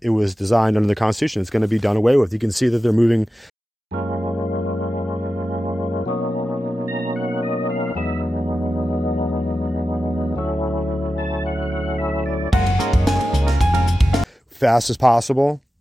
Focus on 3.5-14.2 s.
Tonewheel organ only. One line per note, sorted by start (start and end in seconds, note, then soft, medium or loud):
3.91 6.03 F#2 soft
3.91 6.03 G#3 soft
3.91 6.04 A#3 soft
3.91 6.04 C#4 soft
3.91 6.05 F4 medium
6.06 7.91 B2 medium
6.06 7.91 F#3 medium
6.06 7.92 A#3 soft
6.06 7.92 C#4 medium
6.06 7.93 D#4 medium
6.88 7.13 A#5 medium
7.16 7.41 F#5 medium
7.42 7.67 D#5 medium
7.69 7.94 F5 medium
7.95 10.34 E2 medium
7.95 10.34 F#3 soft
7.95 10.34 G#3 medium
7.95 10.35 B3 medium
7.95 10.35 D#4 medium
7.95 8.21 E5 medium
10.35 12.48 D2 medium
10.35 12.48 F#3 medium
10.35 12.49 A3 medium
10.35 12.49 C#4 medium
10.35 12.49 E4 medium
11.18 11.43 A5 medium
11.46 11.71 F#5 medium
11.72 11.97 F#5 medium
11.98 12.24 E5 medium
12.26 12.51 D5 medium
12.52 12.71 G#3 medium
12.52 12.71 A#3 soft
12.52 12.71 C#4 medium
12.52 12.71 F4 medium
12.78 13.51 G#3 medium
12.78 13.51 A#3 medium
12.78 13.51 C#4 medium
12.78 13.52 D#4 medium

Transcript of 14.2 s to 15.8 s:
fast as possible.